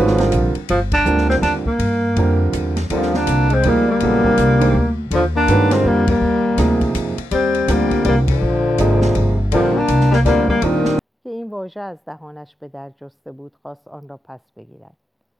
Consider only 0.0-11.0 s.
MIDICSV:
0, 0, Header, 1, 7, 480
1, 0, Start_track
1, 0, Key_signature, -3, "major"
1, 0, Tempo, 367647
1, 902, Time_signature, 3, 2, 24, 8
1, 14351, End_track
2, 0, Start_track
2, 0, Title_t, "Grand piano"
2, 0, Program_c, 0, 0
2, 0, Note_on_c, 0, 51, 77
2, 0, Note_on_c, 0, 56, 65
2, 0, Note_on_c, 0, 61, 65
2, 0, Note_on_c, 0, 66, 67
2, 0, Note_on_c, 0, 71, 88
2, 215, Note_off_c, 0, 51, 0
2, 217, Note_off_c, 0, 56, 0
2, 220, Note_off_c, 0, 61, 0
2, 221, Note_off_c, 0, 66, 0
2, 225, Note_off_c, 0, 71, 0
2, 242, Note_on_c, 0, 55, 61
2, 246, Note_on_c, 0, 50, 64
2, 248, Note_on_c, 0, 60, 60
2, 256, Note_on_c, 0, 65, 65
2, 258, Note_on_c, 0, 70, 73
2, 664, Note_off_c, 0, 55, 0
2, 666, Note_off_c, 0, 50, 0
2, 667, Note_off_c, 0, 60, 0
2, 671, Note_off_c, 0, 65, 0
2, 672, Note_off_c, 0, 70, 0
2, 1374, Note_on_c, 0, 55, 61
2, 1375, Note_on_c, 0, 50, 63
2, 1380, Note_on_c, 0, 60, 53
2, 1386, Note_on_c, 0, 65, 57
2, 1393, Note_on_c, 0, 70, 71
2, 2107, Note_off_c, 0, 50, 0
2, 2107, Note_off_c, 0, 55, 0
2, 2109, Note_off_c, 0, 60, 0
2, 2113, Note_off_c, 0, 65, 0
2, 2116, Note_off_c, 0, 70, 0
2, 2829, Note_on_c, 0, 50, 63
2, 2841, Note_on_c, 0, 55, 60
2, 2842, Note_on_c, 0, 65, 54
2, 2847, Note_on_c, 0, 60, 58
2, 2854, Note_on_c, 0, 70, 74
2, 3557, Note_off_c, 0, 50, 0
2, 3563, Note_off_c, 0, 55, 0
2, 3563, Note_off_c, 0, 65, 0
2, 3566, Note_off_c, 0, 60, 0
2, 3569, Note_off_c, 0, 70, 0
2, 3794, Note_on_c, 0, 50, 62
2, 3804, Note_on_c, 0, 65, 54
2, 3805, Note_on_c, 0, 55, 55
2, 3808, Note_on_c, 0, 60, 54
2, 3816, Note_on_c, 0, 70, 63
2, 4521, Note_off_c, 0, 50, 0
2, 4526, Note_off_c, 0, 65, 0
2, 4527, Note_off_c, 0, 55, 0
2, 4528, Note_off_c, 0, 60, 0
2, 4532, Note_off_c, 0, 70, 0
2, 4763, Note_on_c, 0, 53, 64
2, 4769, Note_on_c, 0, 58, 57
2, 4769, Note_on_c, 0, 63, 54
2, 4779, Note_on_c, 0, 74, 65
2, 4784, Note_on_c, 0, 68, 58
2, 5036, Note_off_c, 0, 53, 0
2, 5038, Note_off_c, 0, 58, 0
2, 5038, Note_off_c, 0, 63, 0
2, 5044, Note_off_c, 0, 74, 0
2, 5046, Note_off_c, 0, 68, 0
2, 5251, Note_on_c, 0, 49, 56
2, 5256, Note_on_c, 0, 54, 55
2, 5261, Note_on_c, 0, 64, 52
2, 5263, Note_on_c, 0, 59, 49
2, 5265, Note_on_c, 0, 69, 64
2, 5520, Note_off_c, 0, 49, 0
2, 5522, Note_off_c, 0, 54, 0
2, 5525, Note_off_c, 0, 64, 0
2, 5526, Note_off_c, 0, 59, 0
2, 5527, Note_off_c, 0, 69, 0
2, 5539, Note_on_c, 0, 50, 58
2, 5546, Note_on_c, 0, 55, 49
2, 5547, Note_on_c, 0, 60, 55
2, 5551, Note_on_c, 0, 65, 48
2, 5559, Note_on_c, 0, 70, 61
2, 5962, Note_off_c, 0, 50, 0
2, 5965, Note_off_c, 0, 55, 0
2, 5966, Note_off_c, 0, 60, 0
2, 5968, Note_off_c, 0, 65, 0
2, 5972, Note_off_c, 0, 70, 0
2, 6009, Note_on_c, 0, 51, 67
2, 6011, Note_on_c, 0, 62, 59
2, 6012, Note_on_c, 0, 56, 57
2, 6021, Note_on_c, 0, 67, 61
2, 6027, Note_on_c, 0, 72, 68
2, 6175, Note_off_c, 0, 51, 0
2, 6177, Note_off_c, 0, 56, 0
2, 6177, Note_off_c, 0, 62, 0
2, 6181, Note_off_c, 0, 67, 0
2, 6184, Note_off_c, 0, 72, 0
2, 7165, Note_on_c, 0, 51, 75
2, 7166, Note_on_c, 0, 56, 61
2, 7178, Note_on_c, 0, 61, 61
2, 7182, Note_on_c, 0, 66, 61
2, 7186, Note_on_c, 0, 71, 88
2, 7437, Note_off_c, 0, 51, 0
2, 7438, Note_off_c, 0, 56, 0
2, 7444, Note_off_c, 0, 61, 0
2, 7446, Note_off_c, 0, 66, 0
2, 7448, Note_off_c, 0, 71, 0
2, 7472, Note_on_c, 0, 50, 74
2, 7483, Note_on_c, 0, 55, 65
2, 7487, Note_on_c, 0, 60, 66
2, 7488, Note_on_c, 0, 65, 59
2, 7493, Note_on_c, 0, 70, 74
2, 7888, Note_off_c, 0, 50, 0
2, 7893, Note_off_c, 0, 55, 0
2, 7895, Note_off_c, 0, 60, 0
2, 7896, Note_off_c, 0, 65, 0
2, 7898, Note_off_c, 0, 70, 0
2, 8592, Note_on_c, 0, 48, 65
2, 8596, Note_on_c, 0, 53, 57
2, 8601, Note_on_c, 0, 58, 62
2, 8601, Note_on_c, 0, 63, 55
2, 8607, Note_on_c, 0, 68, 74
2, 9318, Note_off_c, 0, 48, 0
2, 9320, Note_off_c, 0, 53, 0
2, 9323, Note_off_c, 0, 58, 0
2, 9323, Note_off_c, 0, 63, 0
2, 9325, Note_off_c, 0, 68, 0
2, 10028, Note_on_c, 0, 50, 65
2, 10030, Note_on_c, 0, 60, 55
2, 10031, Note_on_c, 0, 55, 61
2, 10038, Note_on_c, 0, 65, 55
2, 10048, Note_on_c, 0, 70, 69
2, 10753, Note_off_c, 0, 50, 0
2, 10754, Note_off_c, 0, 55, 0
2, 10754, Note_off_c, 0, 60, 0
2, 10758, Note_off_c, 0, 65, 0
2, 10763, Note_off_c, 0, 70, 0
2, 11481, Note_on_c, 0, 48, 65
2, 11486, Note_on_c, 0, 75, 64
2, 11489, Note_on_c, 0, 53, 66
2, 11492, Note_on_c, 0, 58, 60
2, 11496, Note_on_c, 0, 68, 73
2, 12196, Note_off_c, 0, 48, 0
2, 12199, Note_off_c, 0, 75, 0
2, 12200, Note_off_c, 0, 53, 0
2, 12202, Note_off_c, 0, 58, 0
2, 12204, Note_off_c, 0, 68, 0
2, 12438, Note_on_c, 0, 50, 65
2, 12446, Note_on_c, 0, 55, 57
2, 12450, Note_on_c, 0, 60, 65
2, 12454, Note_on_c, 0, 65, 59
2, 12458, Note_on_c, 0, 70, 75
2, 12705, Note_off_c, 0, 50, 0
2, 12709, Note_off_c, 0, 55, 0
2, 12711, Note_off_c, 0, 60, 0
2, 12713, Note_off_c, 0, 65, 0
2, 12715, Note_off_c, 0, 70, 0
2, 13389, Note_on_c, 0, 50, 65
2, 13394, Note_on_c, 0, 55, 60
2, 13398, Note_on_c, 0, 60, 60
2, 13400, Note_on_c, 0, 65, 55
2, 13409, Note_on_c, 0, 70, 78
2, 13658, Note_off_c, 0, 50, 0
2, 13661, Note_off_c, 0, 55, 0
2, 13663, Note_off_c, 0, 60, 0
2, 13664, Note_off_c, 0, 65, 0
2, 13668, Note_off_c, 0, 70, 0
2, 13879, Note_on_c, 0, 55, 56
2, 13880, Note_on_c, 0, 62, 63
2, 13889, Note_on_c, 0, 60, 54
2, 13892, Note_on_c, 0, 70, 73
2, 13893, Note_on_c, 0, 65, 56
2, 14351, Note_off_c, 0, 55, 0
2, 14351, Note_off_c, 0, 60, 0
2, 14351, Note_off_c, 0, 62, 0
2, 14351, Note_off_c, 0, 65, 0
2, 14351, Note_off_c, 0, 70, 0
2, 14351, End_track
3, 0, Start_track
3, 0, Title_t, "Tenor saxophone"
3, 0, Program_c, 1, 66
3, 0, Note_on_c, 1, 53, 91
3, 726, Note_off_c, 1, 53, 0
3, 910, Note_on_c, 1, 53, 88
3, 1046, Note_off_c, 1, 53, 0
3, 1219, Note_on_c, 1, 62, 100
3, 1663, Note_off_c, 1, 62, 0
3, 1692, Note_on_c, 1, 60, 91
3, 1771, Note_off_c, 1, 60, 0
3, 1860, Note_on_c, 1, 62, 93
3, 2000, Note_off_c, 1, 62, 0
3, 2178, Note_on_c, 1, 58, 83
3, 3182, Note_off_c, 1, 58, 0
3, 3851, Note_on_c, 1, 53, 88
3, 4134, Note_on_c, 1, 62, 103
3, 4154, Note_off_c, 1, 53, 0
3, 4615, Note_on_c, 1, 60, 97
3, 4634, Note_off_c, 1, 62, 0
3, 4810, Note_on_c, 1, 58, 86
3, 4829, Note_off_c, 1, 60, 0
3, 5089, Note_off_c, 1, 58, 0
3, 5110, Note_on_c, 1, 58, 94
3, 6477, Note_off_c, 1, 58, 0
3, 6717, Note_on_c, 1, 53, 91
3, 6846, Note_off_c, 1, 53, 0
3, 7007, Note_on_c, 1, 62, 102
3, 7478, Note_on_c, 1, 60, 95
3, 7498, Note_off_c, 1, 62, 0
3, 7668, Note_on_c, 1, 58, 85
3, 7687, Note_off_c, 1, 60, 0
3, 7959, Note_off_c, 1, 58, 0
3, 7967, Note_on_c, 1, 58, 81
3, 8956, Note_off_c, 1, 58, 0
3, 9583, Note_on_c, 1, 60, 78
3, 10071, Note_on_c, 1, 58, 81
3, 10090, Note_off_c, 1, 60, 0
3, 10532, Note_off_c, 1, 58, 0
3, 10554, Note_on_c, 1, 58, 76
3, 10681, Note_off_c, 1, 58, 0
3, 10846, Note_on_c, 1, 53, 87
3, 12213, Note_off_c, 1, 53, 0
3, 12465, Note_on_c, 1, 53, 92
3, 12771, Note_on_c, 1, 62, 100
3, 12791, Note_off_c, 1, 53, 0
3, 13228, Note_off_c, 1, 62, 0
3, 13240, Note_on_c, 1, 58, 87
3, 13311, Note_off_c, 1, 58, 0
3, 13409, Note_on_c, 1, 58, 88
3, 13679, Note_off_c, 1, 58, 0
3, 13703, Note_on_c, 1, 58, 96
3, 13884, Note_on_c, 1, 51, 81
3, 13904, Note_off_c, 1, 58, 0
3, 14351, Note_off_c, 1, 51, 0
3, 14351, End_track
4, 0, Start_track
4, 0, Title_t, "Tenor saxophone"
4, 0, Program_c, 2, 66
4, 3796, Note_on_c, 2, 50, 73
4, 4105, Note_on_c, 2, 58, 72
4, 4124, Note_off_c, 2, 50, 0
4, 4562, Note_on_c, 2, 56, 78
4, 4581, Note_off_c, 2, 58, 0
4, 4754, Note_on_c, 2, 55, 82
4, 4773, Note_off_c, 2, 56, 0
4, 5052, Note_off_c, 2, 55, 0
4, 5060, Note_on_c, 2, 55, 78
4, 6452, Note_off_c, 2, 55, 0
4, 6689, Note_on_c, 2, 50, 75
4, 6825, Note_off_c, 2, 50, 0
4, 6994, Note_on_c, 2, 58, 77
4, 7480, Note_on_c, 2, 56, 76
4, 7499, Note_off_c, 2, 58, 0
4, 7633, Note_on_c, 2, 55, 79
4, 7653, Note_off_c, 2, 56, 0
4, 7924, Note_off_c, 2, 55, 0
4, 7932, Note_on_c, 2, 55, 71
4, 8938, Note_off_c, 2, 55, 0
4, 9555, Note_on_c, 2, 55, 75
4, 10026, Note_off_c, 2, 55, 0
4, 10026, Note_on_c, 2, 55, 66
4, 10497, Note_off_c, 2, 55, 0
4, 10504, Note_on_c, 2, 55, 73
4, 10643, Note_off_c, 2, 55, 0
4, 10835, Note_on_c, 2, 50, 71
4, 12208, Note_off_c, 2, 50, 0
4, 12433, Note_on_c, 2, 50, 80
4, 12714, Note_on_c, 2, 58, 80
4, 12733, Note_off_c, 2, 50, 0
4, 13199, Note_off_c, 2, 58, 0
4, 13205, Note_on_c, 2, 55, 75
4, 13284, Note_off_c, 2, 55, 0
4, 13388, Note_on_c, 2, 55, 89
4, 13667, Note_off_c, 2, 55, 0
4, 13697, Note_on_c, 2, 55, 67
4, 13869, Note_on_c, 2, 46, 69
4, 13889, Note_off_c, 2, 55, 0
4, 14351, Note_off_c, 2, 46, 0
4, 14351, End_track
5, 0, Start_track
5, 0, Title_t, "Upright bass"
5, 0, Program_c, 3, 32
5, 0, Note_on_c, 3, 32, 82
5, 405, Note_off_c, 3, 32, 0
5, 422, Note_on_c, 3, 34, 82
5, 705, Note_off_c, 3, 34, 0
5, 908, Note_on_c, 3, 31, 76
5, 1373, Note_off_c, 3, 31, 0
5, 1379, Note_on_c, 3, 38, 90
5, 1841, Note_off_c, 3, 38, 0
5, 1849, Note_on_c, 3, 39, 84
5, 2142, Note_off_c, 3, 39, 0
5, 2334, Note_on_c, 3, 43, 79
5, 2810, Note_off_c, 3, 43, 0
5, 2822, Note_on_c, 3, 41, 83
5, 3292, Note_off_c, 3, 41, 0
5, 3300, Note_on_c, 3, 40, 82
5, 3774, Note_off_c, 3, 40, 0
5, 3786, Note_on_c, 3, 39, 72
5, 4258, Note_off_c, 3, 39, 0
5, 4265, Note_on_c, 3, 36, 78
5, 4738, Note_off_c, 3, 36, 0
5, 4756, Note_on_c, 3, 38, 75
5, 5224, Note_off_c, 3, 38, 0
5, 5243, Note_on_c, 3, 34, 75
5, 5702, Note_off_c, 3, 34, 0
5, 5710, Note_on_c, 3, 36, 79
5, 6181, Note_off_c, 3, 36, 0
5, 6193, Note_on_c, 3, 38, 84
5, 6659, Note_off_c, 3, 38, 0
5, 6667, Note_on_c, 3, 39, 74
5, 7140, Note_off_c, 3, 39, 0
5, 7155, Note_on_c, 3, 43, 84
5, 7616, Note_off_c, 3, 43, 0
5, 7624, Note_on_c, 3, 41, 85
5, 8098, Note_off_c, 3, 41, 0
5, 8108, Note_on_c, 3, 39, 78
5, 8579, Note_off_c, 3, 39, 0
5, 8585, Note_on_c, 3, 38, 87
5, 9057, Note_off_c, 3, 38, 0
5, 9070, Note_on_c, 3, 41, 82
5, 9357, Note_off_c, 3, 41, 0
5, 9546, Note_on_c, 3, 39, 69
5, 10016, Note_off_c, 3, 39, 0
5, 10026, Note_on_c, 3, 38, 81
5, 10495, Note_off_c, 3, 38, 0
5, 10508, Note_on_c, 3, 36, 85
5, 10975, Note_off_c, 3, 36, 0
5, 10985, Note_on_c, 3, 34, 82
5, 11452, Note_off_c, 3, 34, 0
5, 11471, Note_on_c, 3, 32, 89
5, 11934, Note_off_c, 3, 32, 0
5, 11953, Note_on_c, 3, 31, 78
5, 12414, Note_off_c, 3, 31, 0
5, 12427, Note_on_c, 3, 34, 75
5, 12890, Note_off_c, 3, 34, 0
5, 12902, Note_on_c, 3, 36, 82
5, 13367, Note_off_c, 3, 36, 0
5, 13379, Note_on_c, 3, 38, 85
5, 13844, Note_off_c, 3, 38, 0
5, 13863, Note_on_c, 3, 39, 76
5, 14144, Note_off_c, 3, 39, 0
5, 14351, End_track
6, 0, Start_track
6, 0, Title_t, "Muted upright bass strokes"
6, 726, Note_on_c, 9, 29, 38
6, 857, Note_off_c, 9, 29, 0
6, 2162, Note_on_c, 9, 29, 37
6, 2292, Note_off_c, 9, 29, 0
6, 9366, Note_on_c, 9, 29, 33
6, 9497, Note_off_c, 9, 29, 0
6, 14179, Note_on_c, 9, 29, 37
6, 14310, Note_off_c, 9, 29, 0
6, 14351, End_track
7, 0, Start_track
7, 0, Title_t, "Drums"
7, 95, Note_on_c, 9, 38, 31
7, 225, Note_off_c, 9, 38, 0
7, 238, Note_on_c, 9, 51, 43
7, 253, Note_on_c, 9, 38, 40
7, 369, Note_off_c, 9, 51, 0
7, 383, Note_off_c, 9, 38, 0
7, 415, Note_on_c, 9, 44, 49
7, 415, Note_on_c, 9, 51, 61
7, 546, Note_off_c, 9, 44, 0
7, 546, Note_off_c, 9, 51, 0
7, 718, Note_on_c, 9, 51, 41
7, 848, Note_off_c, 9, 51, 0
7, 897, Note_on_c, 9, 51, 63
7, 1028, Note_off_c, 9, 51, 0
7, 1197, Note_on_c, 9, 51, 65
7, 1199, Note_on_c, 9, 36, 75
7, 1328, Note_off_c, 9, 51, 0
7, 1329, Note_off_c, 9, 36, 0
7, 1377, Note_on_c, 9, 44, 51
7, 1508, Note_off_c, 9, 44, 0
7, 1537, Note_on_c, 9, 38, 29
7, 1667, Note_off_c, 9, 38, 0
7, 1701, Note_on_c, 9, 38, 40
7, 1831, Note_off_c, 9, 38, 0
7, 1863, Note_on_c, 9, 38, 36
7, 1866, Note_on_c, 9, 51, 54
7, 1994, Note_off_c, 9, 38, 0
7, 1996, Note_off_c, 9, 51, 0
7, 2165, Note_on_c, 9, 36, 46
7, 2295, Note_off_c, 9, 36, 0
7, 2343, Note_on_c, 9, 51, 62
7, 2474, Note_off_c, 9, 51, 0
7, 2827, Note_on_c, 9, 51, 51
7, 2957, Note_off_c, 9, 51, 0
7, 3307, Note_on_c, 9, 44, 51
7, 3307, Note_on_c, 9, 51, 57
7, 3438, Note_off_c, 9, 44, 0
7, 3438, Note_off_c, 9, 51, 0
7, 3609, Note_on_c, 9, 38, 45
7, 3612, Note_on_c, 9, 51, 44
7, 3740, Note_off_c, 9, 38, 0
7, 3743, Note_off_c, 9, 51, 0
7, 3787, Note_on_c, 9, 51, 60
7, 3918, Note_off_c, 9, 51, 0
7, 3947, Note_on_c, 9, 38, 26
7, 4078, Note_off_c, 9, 38, 0
7, 4101, Note_on_c, 9, 38, 42
7, 4231, Note_off_c, 9, 38, 0
7, 4268, Note_on_c, 9, 44, 49
7, 4268, Note_on_c, 9, 51, 64
7, 4399, Note_off_c, 9, 44, 0
7, 4399, Note_off_c, 9, 51, 0
7, 4570, Note_on_c, 9, 51, 45
7, 4701, Note_off_c, 9, 51, 0
7, 4745, Note_on_c, 9, 51, 59
7, 4875, Note_off_c, 9, 51, 0
7, 5227, Note_on_c, 9, 51, 62
7, 5358, Note_off_c, 9, 51, 0
7, 5535, Note_on_c, 9, 36, 46
7, 5665, Note_off_c, 9, 36, 0
7, 5713, Note_on_c, 9, 44, 53
7, 5713, Note_on_c, 9, 51, 61
7, 5843, Note_off_c, 9, 44, 0
7, 5843, Note_off_c, 9, 51, 0
7, 6023, Note_on_c, 9, 51, 61
7, 6154, Note_off_c, 9, 51, 0
7, 6675, Note_on_c, 9, 51, 62
7, 6805, Note_off_c, 9, 51, 0
7, 7157, Note_on_c, 9, 44, 53
7, 7157, Note_on_c, 9, 51, 63
7, 7288, Note_off_c, 9, 44, 0
7, 7288, Note_off_c, 9, 51, 0
7, 7455, Note_on_c, 9, 38, 43
7, 7458, Note_on_c, 9, 51, 66
7, 7586, Note_off_c, 9, 38, 0
7, 7588, Note_off_c, 9, 51, 0
7, 7933, Note_on_c, 9, 36, 76
7, 7933, Note_on_c, 9, 51, 73
7, 8063, Note_off_c, 9, 36, 0
7, 8064, Note_off_c, 9, 51, 0
7, 8585, Note_on_c, 9, 38, 36
7, 8588, Note_on_c, 9, 44, 49
7, 8588, Note_on_c, 9, 51, 71
7, 8716, Note_off_c, 9, 38, 0
7, 8718, Note_off_c, 9, 44, 0
7, 8718, Note_off_c, 9, 51, 0
7, 8891, Note_on_c, 9, 36, 49
7, 8893, Note_on_c, 9, 51, 45
7, 9021, Note_off_c, 9, 36, 0
7, 9024, Note_off_c, 9, 51, 0
7, 9070, Note_on_c, 9, 44, 49
7, 9070, Note_on_c, 9, 51, 64
7, 9201, Note_off_c, 9, 44, 0
7, 9201, Note_off_c, 9, 51, 0
7, 9376, Note_on_c, 9, 51, 48
7, 9506, Note_off_c, 9, 51, 0
7, 9547, Note_on_c, 9, 51, 59
7, 9678, Note_off_c, 9, 51, 0
7, 9852, Note_on_c, 9, 51, 44
7, 9982, Note_off_c, 9, 51, 0
7, 10031, Note_on_c, 9, 44, 58
7, 10031, Note_on_c, 9, 51, 72
7, 10161, Note_off_c, 9, 44, 0
7, 10161, Note_off_c, 9, 51, 0
7, 10327, Note_on_c, 9, 36, 43
7, 10329, Note_on_c, 9, 51, 42
7, 10457, Note_off_c, 9, 36, 0
7, 10460, Note_off_c, 9, 51, 0
7, 10505, Note_on_c, 9, 51, 58
7, 10636, Note_off_c, 9, 51, 0
7, 10807, Note_on_c, 9, 36, 83
7, 10810, Note_on_c, 9, 51, 72
7, 10938, Note_off_c, 9, 36, 0
7, 10940, Note_off_c, 9, 51, 0
7, 11467, Note_on_c, 9, 44, 47
7, 11467, Note_on_c, 9, 51, 61
7, 11598, Note_off_c, 9, 44, 0
7, 11598, Note_off_c, 9, 51, 0
7, 11771, Note_on_c, 9, 38, 57
7, 11902, Note_off_c, 9, 38, 0
7, 11946, Note_on_c, 9, 51, 54
7, 12076, Note_off_c, 9, 51, 0
7, 12426, Note_on_c, 9, 51, 66
7, 12557, Note_off_c, 9, 51, 0
7, 12904, Note_on_c, 9, 44, 47
7, 12904, Note_on_c, 9, 51, 65
7, 13034, Note_off_c, 9, 44, 0
7, 13034, Note_off_c, 9, 51, 0
7, 13065, Note_on_c, 9, 38, 29
7, 13195, Note_off_c, 9, 38, 0
7, 13224, Note_on_c, 9, 38, 39
7, 13355, Note_off_c, 9, 38, 0
7, 13389, Note_on_c, 9, 38, 37
7, 13392, Note_on_c, 9, 51, 51
7, 13520, Note_off_c, 9, 38, 0
7, 13522, Note_off_c, 9, 51, 0
7, 13685, Note_on_c, 9, 36, 49
7, 13816, Note_off_c, 9, 36, 0
7, 13864, Note_on_c, 9, 51, 61
7, 13995, Note_off_c, 9, 51, 0
7, 14166, Note_on_c, 9, 38, 53
7, 14296, Note_off_c, 9, 38, 0
7, 14351, End_track
0, 0, End_of_file